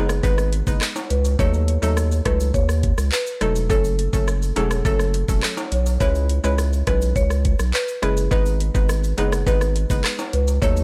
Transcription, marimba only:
Already playing: G#4
0.24 B4
1.10 B4
1.39 C#5
1.82 C#5
2.26 B4
2.54 C#5
3.12 B4
3.41 A4
3.70 A4
4.13 A4
4.56 G#4
4.85 A4
5.72 C#5
6.00 C#5
6.44 C#5
6.87 B4
7.16 C#5
7.74 B4
8.03 G#4
8.31 B4
8.75 B4
9.18 G#4
9.47 B4
10.33 B4
10.62 C#5

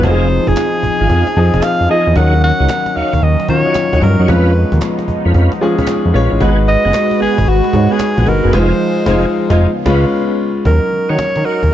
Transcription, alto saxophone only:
0.04 C5
0.48 G#4
1.64 F5
1.91 D#5
2.17 F#5
2.44 F#5
2.97 F5
3.23 D#5
3.50 C#5
4.03 A#4
4.30 B4
6.68 D#5
7.22 G#4
7.48 F#4
7.93 G#4
8.28 A#4
8.55 C5
10.66 A#4
11.10 C#5
11.45 A#4

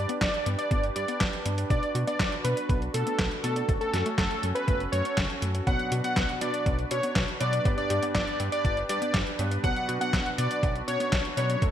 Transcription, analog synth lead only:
Already playing: D5
0.21 D5
0.58 D5
0.96 D5
1.70 D5
2.07 D5
2.44 B4
2.94 A4
3.43 A4
3.81 A4
4.18 A4
4.55 B4
4.92 C#5
5.67 F#5
6.04 F#5
6.41 D5
6.91 C#5
7.41 D5
7.78 D5
8.15 D5
8.52 D5
8.89 D5
9.64 F#5
10.01 F#5
10.38 D5
10.88 C#5
11.37 C#5

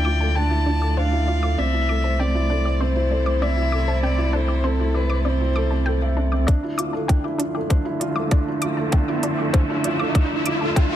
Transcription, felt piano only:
Already playing: D4 E4 F4 A4
0.05 F4
0.21 A4
0.36 D4
0.51 E4
0.66 F4
0.81 A4
0.97 D4
1.12 E4
1.27 F4
1.43 A4
1.58 C4
1.73 E4
1.89 A4
2.04 C5
2.20 C4
2.35 E4
2.50 A4
2.65 C5
2.81 C4
2.96 E4
3.10 A4
3.26 C5
3.41 C4
3.57 E4
3.73 A4
3.88 C5
4.03 C4
4.18 E4
4.33 A4
4.49 C5
4.64 C4
4.80 E4
4.95 A4
5.10 C5
5.25 C4
5.41 E4
5.56 A4
5.72 C4
5.87 A4
6.02 E5
6.17 C4
6.33 C4
6.48 D4
6.64 E4
6.78 F4
6.94 A4
7.08 D4
7.24 E4
7.40 F4
7.55 A4
7.70 D4
7.85 E4
8.01 F4
8.17 A4
8.32 D4
8.48 E4
8.63 F4
8.78 A4
8.93 D4
9.08 E4
9.23 F4
9.39 A4
9.55 D4
9.70 E4
9.85 F4
10.01 A4
10.16 D4
10.31 E4
10.46 F4
10.62 A4
10.77 D4

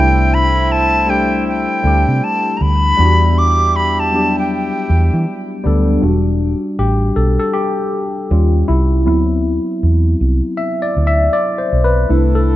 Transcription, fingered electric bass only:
Already playing: C2
1.84 D2
2.08 C3
2.61 D2
2.99 E2
4.90 E2
5.14 E3
5.66 D2
6.03 E1
6.79 A1
7.17 B1
8.31 D#2
8.69 C2
9.07 D2
9.83 E2
10.21 C2
10.97 D2
11.73 B1
12.10 C2

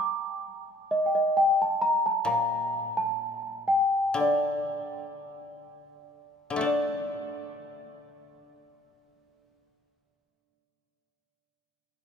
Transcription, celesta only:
0.00 D6
0.91 D#5
1.06 G5
1.15 D#5
1.37 G5
1.62 A5
1.82 A#5
2.06 A5
2.27 A#5
2.97 A5
3.68 G5
4.21 D5
6.66 D5

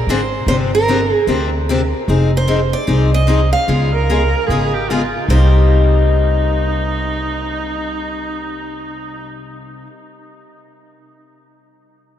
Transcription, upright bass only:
0.07 G#1
0.46 G1
1.27 D2
2.08 F1
2.88 C2
3.68 C#2
4.48 G#1
5.28 C2

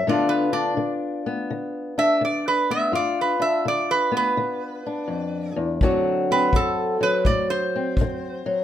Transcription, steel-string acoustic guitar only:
0.07 G2 D3 B3 D4 F4
0.53 D4
0.77 D3
1.26 B3
1.50 D3
1.98 D4
2.21 D3
2.70 B3
2.92 G2 F4
3.40 D4
3.65 D3
4.12 B3
4.37 D3
4.86 D4
5.08 F2
5.56 E2
5.82 D2 D3 F#3 C4 F#4
6.31 C4
6.54 D3
7.01 F#3
7.27 A2
7.76 C4
8.01 D3
8.46 F#3

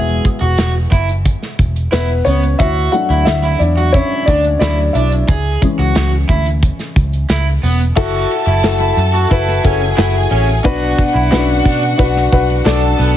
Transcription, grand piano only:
Already playing: G#3 B3 E4 F#4 G#4 E5 F#5 G#5
1.92 B3 B4
2.25 C#4 C#5
2.59 E4 E5
2.92 F#3 A3 D4 F#4 F#5
3.25 E4 E5
3.59 D4 D5
3.92 C#4 C#5
4.26 D4 D5
4.59 F#3 A3 D4 D5
4.93 E4 E5
5.61 E3 G#3 C#4
7.96 E4 F#4 A4
8.64 E4 F#4 A4
9.31 E4 F#4 B4
9.64 E4 F#4 A4
9.97 E4 F#4 A4
10.64 B2 D4 F#4 B4
11.31 C#4 F#4 B4
11.38 D4
11.98 D4 F#4 B4
12.32 D4 F#4 B4
12.65 D4 F#4 A4

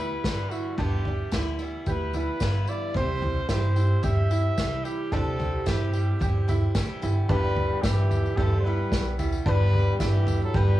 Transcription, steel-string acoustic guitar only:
Already playing: E4
0.00 E3 G3 B3
0.24 G2 D3 E3 G3 B3 E4
0.78 G2 D3 E3 G3 B3 E4
1.04 E3 G3 B3 E4
1.33 G2 D3 E3 G3 B3 E4
1.59 E3 G3 B3 E4
1.86 E3 G3 B3 E4
2.14 E3 G3 B3 E4
2.40 G2 D3 E3 G3 B3 E4
2.95 C3 E3 G3 E4 G4
3.22 G3 E4 G4
3.49 C3 E3 G3 E4 G4
3.76 G3 E4 G4
4.03 E3 G3 E4 G4
4.31 G3 E4 G4
4.58 C3 E3 G3 E4 G4
5.12 C3 E3 G3 E4 G4
5.39 G3 E4 G4
5.66 C3 E3 G3 E4 G4
5.93 G3 E4 G4
6.19 E3 G3 E4 G4
6.48 G3 E4 G4
6.75 C3 E3 G3 E4 G4
7.02 G2 D3 E3 G3 B3 G4
7.29 G2 D3 E3 G3 B3 G4
7.84 G3 B3 G4
8.38 G2 D3 E3 G3 B3 G4
8.64 E3 G3 B3 G4
9.19 E3 G3 B3 G4
9.46 G2 D3 E3 G3 B3 G4
10.01 E3 G3 B3 G4
10.55 G2 D3 E3 G3 B3 G4

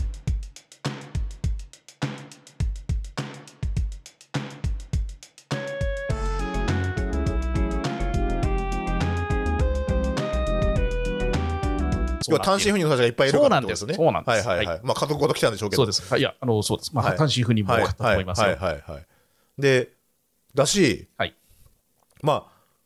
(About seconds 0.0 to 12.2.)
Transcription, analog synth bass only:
6.10 F#1
6.54 F#1
6.68 F#2
7.13 C#2
7.26 B1
7.55 A1
8.00 F#1
8.14 F1
8.29 E1
8.43 F1
8.87 F1
9.01 F2
9.46 D#2
9.59 C#2
9.88 C2
10.33 B1
10.47 F1
10.62 D#1
10.76 E1
11.20 E1
11.34 E2
11.79 C#2
11.92 B1

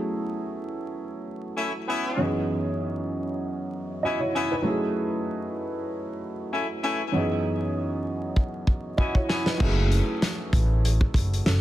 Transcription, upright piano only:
Already playing: F#3 A3 C#4 E4 G#4
2.17 F#2 E3 B3 C#4 D#4
2.22 G#4
4.03 F#4 D#5
4.20 E4 C#5
4.52 D#4 B4
4.62 F#3 A3 C#4 E4
4.67 G#4
7.12 F#2 E3 B3 C#4 D#4
7.17 G#4
8.97 F#4 D#5
9.14 E4 C#5
9.46 D#4 B4
9.58 F#3 A3 C#4 E4
9.63 G#4
11.46 C#4 A4

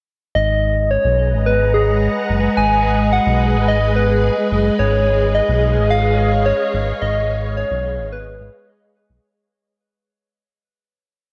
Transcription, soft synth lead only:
0.35 D#5
0.91 C#5
1.46 B4
1.74 G#4
2.57 G#5
3.13 F#5
3.68 D#5
3.96 B4
4.79 C#5
5.35 D#5
5.90 F5
6.46 C#5
7.02 D#5
7.57 C#5
8.13 B4

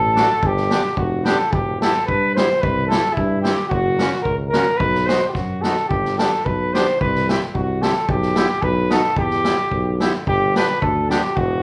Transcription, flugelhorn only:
Already playing: A4
0.46 G4
0.98 F#4
1.26 A4
1.52 G4
1.81 A4
2.06 B4
2.35 C5
2.61 B4
2.87 A4
3.13 E4
3.42 G4
3.68 F#4
4.22 A#4
4.50 A#4
4.77 B4
5.06 C5
5.28 F#4 G4
5.62 A4
5.88 G4
6.18 A4
6.45 B4
6.73 C5
7.01 B4
7.54 F#4
7.82 A4
8.09 G4
8.63 B4
8.92 A4
9.18 G4
10.28 G4
10.57 B4
10.82 A4
11.10 G4
11.36 F#4

